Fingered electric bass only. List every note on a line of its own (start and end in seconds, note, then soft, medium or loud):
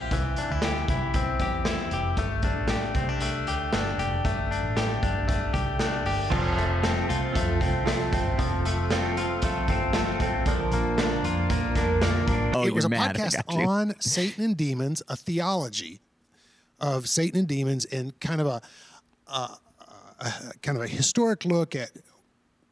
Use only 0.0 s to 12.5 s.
0.00 0.11 A#1 medium
0.11 0.44 C2 loud
0.50 0.83 D2 medium
0.89 1.32 C2 medium
1.40 1.84 E2 medium
1.91 2.14 F1 medium
2.17 2.56 G1 medium
2.56 2.89 A1 medium
2.95 3.48 C2 medium
3.48 3.69 D2 medium
3.73 3.95 G1 medium
3.98 4.20 F1 medium
4.25 4.58 G1 medium
4.63 4.96 A1 medium
5.03 5.47 G1 medium
5.54 5.98 C2 medium
6.05 6.27 G1 medium
6.32 6.54 F1 medium
6.57 7.01 F1 medium
7.10 7.32 C2 medium
7.36 7.58 F2 medium
7.61 8.14 C2 medium
8.13 8.35 G1 medium
8.39 9.65 F1 loud
9.68 10.20 G1 medium
10.20 10.42 A1 medium
10.46 10.68 A#1 loud
10.72 11.16 A#1 medium
11.23 11.46 F2 medium
11.50 11.72 A#2 loud
11.76 12.20 F2 medium
12.28 12.50 A1 medium